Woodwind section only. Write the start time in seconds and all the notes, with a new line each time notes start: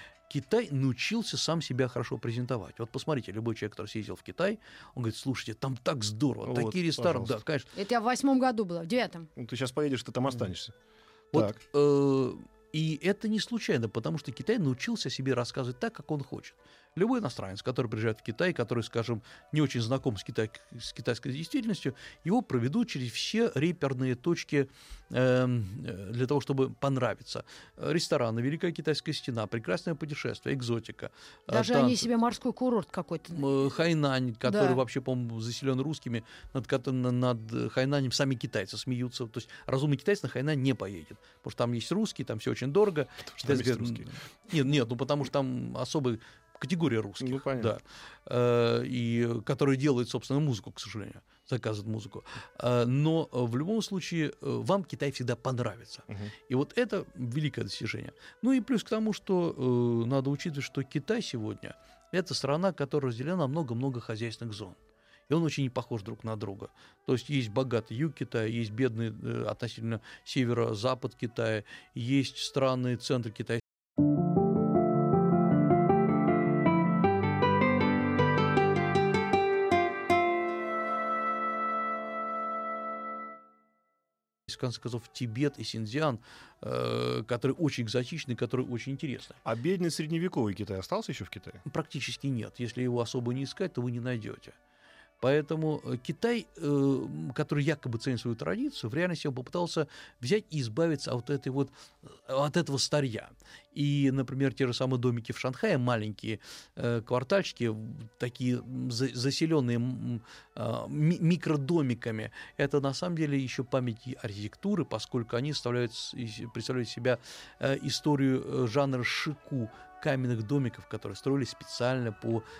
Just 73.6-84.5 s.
73.98 D3 F3 A3 E5
77.04 D3 G3 B3 G4
80.10 D3 F3 A3 E5